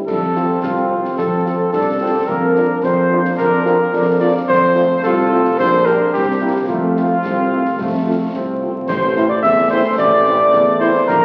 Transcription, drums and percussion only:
0.08 concert bass drum, crash
0.36 snare
0.63 concert bass drum, snare
1.05 snare
1.19 concert bass drum, snare
1.46 snare
1.73 concert bass drum, snare
2.28 concert bass drum
2.56 snare
2.84 concert bass drum, snare
3.25 snare
3.38 concert bass drum, snare
3.66 snare
3.93 concert bass drum, snare
4.49 concert bass drum, crash
4.76 snare
5.04 concert bass drum, snare
5.45 snare
5.59 concert bass drum, snare
5.87 snare
6.14 concert bass drum, snare
6.69 concert bass drum
6.97 snare
7.24 concert bass drum, snare
7.65 snare
7.79 concert bass drum, snare
8.34 concert bass drum, snare
8.89 concert bass drum, snare, crash
9.17 snare
9.44 concert bass drum, snare
9.99 concert bass drum, snare
10.26 snare
10.54 concert bass drum, snare
10.81 snare
10.95 snare
11.09 concert bass drum, snare

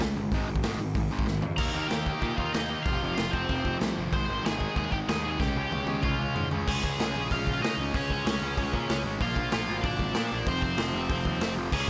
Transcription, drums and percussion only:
0.01 snare
0.32 kick, open hi-hat
0.56 kick
0.63 snare, open hi-hat
0.95 kick, open hi-hat
1.19 kick
1.27 snare
1.42 floor tom
1.58 kick, crash
1.90 snare, crash
2.06 kick
2.22 kick, crash
2.38 kick
2.54 snare, crash
2.86 kick, crash
3.17 snare, crash
3.33 kick
3.49 kick, crash
3.65 kick
3.81 snare, crash
4.13 kick, crash
4.46 snare, crash
4.60 kick
4.76 kick, crash
4.92 kick
5.09 snare, crash
5.40 kick, snare
5.72 high tom
5.87 high tom
6.03 kick, mid tom
6.36 floor tom
6.51 floor tom
6.68 kick, crash
6.84 kick
7.00 snare, open hi-hat
7.31 kick, open hi-hat
7.47 kick
7.64 snare, open hi-hat
7.94 kick, open hi-hat
8.10 kick
8.26 snare, open hi-hat
8.57 kick, open hi-hat
8.74 kick
8.89 snare, open hi-hat
9.20 kick, open hi-hat
9.36 kick
9.52 snare, open hi-hat
9.84 kick, open hi-hat
9.99 kick
10.14 snare, open hi-hat
10.46 kick, open hi-hat
10.62 kick
10.78 snare, open hi-hat
11.10 kick, open hi-hat
11.25 kick
11.41 snare, open hi-hat
11.72 kick, crash

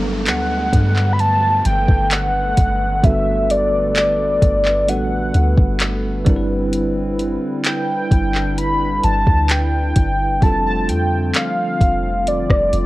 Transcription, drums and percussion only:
0.26 clap, closed hi-hat
0.73 kick, closed hi-hat
0.96 clap
1.19 closed hi-hat
1.65 closed hi-hat
1.88 kick
2.11 clap, closed hi-hat
2.57 kick, closed hi-hat
3.04 kick, closed hi-hat
3.50 closed hi-hat
3.96 clap, closed hi-hat
4.42 kick, closed hi-hat
4.65 clap
4.88 closed hi-hat
5.34 closed hi-hat
5.58 kick
5.80 clap, closed hi-hat
6.26 kick, closed hi-hat
6.73 closed hi-hat
7.19 closed hi-hat
7.65 clap, closed hi-hat
8.11 kick, closed hi-hat
8.35 clap
8.58 closed hi-hat
9.04 closed hi-hat
9.27 kick
9.49 clap, closed hi-hat
9.96 kick, closed hi-hat
10.42 kick, closed hi-hat
10.89 closed hi-hat
11.34 clap, closed hi-hat
11.81 kick, closed hi-hat
12.27 closed hi-hat
12.50 kick, cross-stick
12.73 closed hi-hat

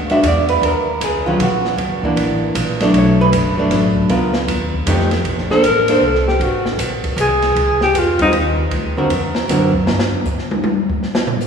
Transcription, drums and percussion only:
0.10 ride
0.23 hi-hat pedal, ride
0.49 ride
0.63 ride
1.01 hi-hat pedal, ride
1.40 ride
1.65 snare
1.78 ride
2.03 kick
2.17 ride
2.55 hi-hat pedal, ride
2.80 snare, ride
2.94 ride
3.33 hi-hat pedal, ride
3.71 snare, ride
3.96 kick
4.09 ride
4.34 snare
4.48 ride
4.73 kick
4.87 hi-hat pedal, ride
5.00 snare
5.11 snare, ride
5.25 ride
5.38 snare
5.51 snare
5.64 hi-hat pedal, ride
5.88 ride
6.15 snare
6.28 snare
6.41 ride
6.66 snare
6.79 hi-hat pedal, ride
7.04 kick, ride
7.18 hi-hat pedal, ride
7.42 snare, ride
7.56 ride
7.81 snare
7.95 hi-hat pedal, ride
8.19 kick, ride
8.33 ride
8.71 ride
9.10 ride
9.35 snare
9.49 snare, hi-hat pedal, ride
9.73 kick
9.87 snare
9.99 snare
10.25 kick, hi-hat pedal
10.38 snare
10.51 high tom
10.64 high tom
10.90 kick
11.03 snare
11.15 snare
11.27 floor tom
11.40 hi-hat pedal

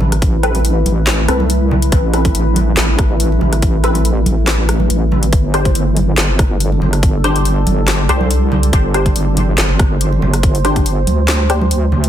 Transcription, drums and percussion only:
0.00 high conga, low conga
0.12 cross-stick, closed hi-hat
0.22 kick, closed hi-hat
0.43 cross-stick, closed hi-hat
0.55 closed hi-hat, muted conga
0.65 closed hi-hat
0.86 closed hi-hat, muted conga, high conga
1.07 snare, clap, closed hi-hat
1.28 cross-stick, closed hi-hat
1.40 high conga
1.50 closed hi-hat
1.71 high conga, low conga
1.82 closed hi-hat
1.92 kick, closed hi-hat
2.14 cross-stick, closed hi-hat
2.25 kick, closed hi-hat, muted conga
2.35 closed hi-hat
2.56 closed hi-hat, high conga
2.77 snare, clap, closed hi-hat
2.99 kick, cross-stick, closed hi-hat
3.20 closed hi-hat
3.32 muted conga
3.41 high conga, low conga
3.53 cross-stick, closed hi-hat
3.62 kick, closed hi-hat
3.84 cross-stick, closed hi-hat
3.95 closed hi-hat, muted conga
4.05 closed hi-hat
4.26 closed hi-hat, muted conga, high conga
4.48 snare, clap, closed hi-hat
4.69 cross-stick, closed hi-hat
4.80 high conga
4.90 closed hi-hat
5.12 high conga, low conga
5.23 closed hi-hat
5.33 kick, closed hi-hat
5.54 cross-stick, closed hi-hat
5.65 kick, closed hi-hat, muted conga
5.75 closed hi-hat
5.97 closed hi-hat, high conga
6.18 snare, clap, closed hi-hat
6.39 kick, cross-stick, closed hi-hat
6.60 closed hi-hat
6.72 muted conga
6.82 high conga, low conga
6.93 cross-stick, closed hi-hat
7.03 kick, closed hi-hat
7.24 cross-stick, closed hi-hat
7.36 closed hi-hat, muted conga
7.45 closed hi-hat
7.66 closed hi-hat, muted conga, high conga
7.88 snare, clap, closed hi-hat
8.09 cross-stick, closed hi-hat
8.21 high conga
8.31 closed hi-hat
8.52 high conga, low conga
8.63 closed hi-hat
8.73 kick, closed hi-hat
8.94 cross-stick, closed hi-hat
9.06 kick, closed hi-hat, muted conga
9.16 closed hi-hat
9.37 closed hi-hat, high conga
9.58 snare, clap, closed hi-hat
9.79 kick, cross-stick, closed hi-hat
10.01 closed hi-hat
10.12 muted conga
10.22 high conga, low conga
10.34 cross-stick, closed hi-hat
10.43 kick, closed hi-hat
10.55 closed hi-hat
10.65 cross-stick, closed hi-hat
10.76 kick, closed hi-hat, muted conga
10.86 closed hi-hat
11.07 closed hi-hat, muted conga, high conga
11.28 snare, clap, closed hi-hat
11.50 cross-stick, closed hi-hat
11.61 high conga
11.71 closed hi-hat
11.92 high conga, low conga
12.04 closed hi-hat

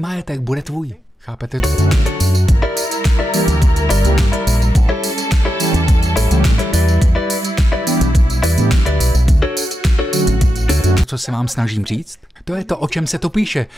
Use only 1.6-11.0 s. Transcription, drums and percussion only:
1.64 open hi-hat, tambourine
1.78 closed hi-hat, tambourine
1.92 kick, snare, closed hi-hat, tambourine
2.06 closed hi-hat
2.20 open hi-hat, tambourine
2.35 tambourine
2.48 kick, closed hi-hat, tambourine
2.77 open hi-hat, tambourine
2.91 closed hi-hat, tambourine
3.05 kick, snare, closed hi-hat, tambourine
3.34 open hi-hat, tambourine
3.48 closed hi-hat, tambourine
3.62 kick, closed hi-hat, tambourine
3.76 closed hi-hat, tambourine
3.90 open hi-hat, tambourine
4.05 closed hi-hat, tambourine
4.18 kick, snare, closed hi-hat, tambourine
4.33 closed hi-hat
4.47 open hi-hat, tambourine
4.62 tambourine
4.75 kick, closed hi-hat, tambourine
5.04 open hi-hat, tambourine
5.18 closed hi-hat, tambourine
5.32 kick, snare, closed hi-hat, tambourine
5.60 open hi-hat, tambourine
5.74 closed hi-hat, tambourine
5.88 kick, closed hi-hat, tambourine
6.03 closed hi-hat, tambourine
6.17 open hi-hat, tambourine
6.31 closed hi-hat, tambourine
6.45 kick, snare, closed hi-hat, tambourine
6.59 closed hi-hat
6.74 open hi-hat, tambourine
6.88 tambourine
7.02 kick, closed hi-hat, tambourine
7.30 open hi-hat, tambourine
7.44 closed hi-hat, tambourine
7.58 kick, snare, closed hi-hat, tambourine
7.87 open hi-hat, tambourine
8.01 closed hi-hat, tambourine
8.15 kick, closed hi-hat, tambourine
8.30 closed hi-hat, tambourine
8.44 open hi-hat, tambourine
8.58 closed hi-hat, tambourine
8.71 kick, snare, closed hi-hat, tambourine
8.86 closed hi-hat
9.00 open hi-hat, tambourine
9.15 tambourine
9.28 kick, closed hi-hat, tambourine
9.57 open hi-hat, tambourine
9.71 closed hi-hat, tambourine
9.85 kick, snare, closed hi-hat, tambourine
10.13 open hi-hat, tambourine
10.27 closed hi-hat, tambourine
10.41 kick, closed hi-hat, tambourine
10.56 closed hi-hat, tambourine
10.69 open hi-hat, tambourine
10.84 closed hi-hat, tambourine
10.98 kick, snare, closed hi-hat, tambourine

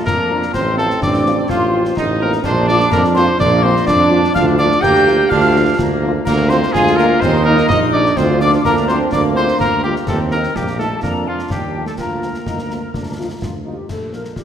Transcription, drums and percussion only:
0.07 concert bass drum, snare
0.42 snare
0.54 concert bass drum, snare, crash
0.78 snare
0.90 snare
1.02 concert bass drum, snare
1.14 snare
1.26 snare
1.49 concert bass drum, snare
1.85 snare
1.97 concert bass drum, snare
2.32 snare
2.44 concert bass drum, snare, crash
2.69 snare
2.80 snare
2.92 concert bass drum, snare
3.04 snare
3.16 snare
3.40 concert bass drum, snare
3.76 snare
3.88 concert bass drum, snare
4.24 snare
4.36 concert bass drum, snare, crash
4.59 snare
4.71 snare
4.83 concert bass drum, snare
4.95 snare
5.07 snare
5.32 concert bass drum, snare
5.79 concert bass drum, snare
6.27 concert bass drum, snare, crash
6.51 snare
6.63 snare
6.75 concert bass drum, snare
6.87 snare
6.99 snare
7.22 concert bass drum, snare
7.58 snare
7.70 concert bass drum, snare
8.06 snare
8.17 concert bass drum, snare, crash
8.41 snare
8.53 snare
8.65 concert bass drum, snare
8.77 snare
8.88 snare
9.12 concert bass drum, snare
9.48 snare
9.60 concert bass drum, snare
9.96 snare
10.07 concert bass drum, snare, crash
10.31 snare
10.43 snare
10.56 concert bass drum, snare
10.67 snare
10.80 snare
11.03 concert bass drum, snare
11.39 snare
11.50 concert bass drum, snare
11.86 snare
11.98 concert bass drum, snare, crash
12.22 snare
12.34 snare
12.46 concert bass drum, snare
12.58 snare
12.70 snare
12.94 concert bass drum, snare
13.42 concert bass drum, snare
13.89 concert bass drum, snare, crash
14.13 snare
14.25 snare
14.36 concert bass drum, snare

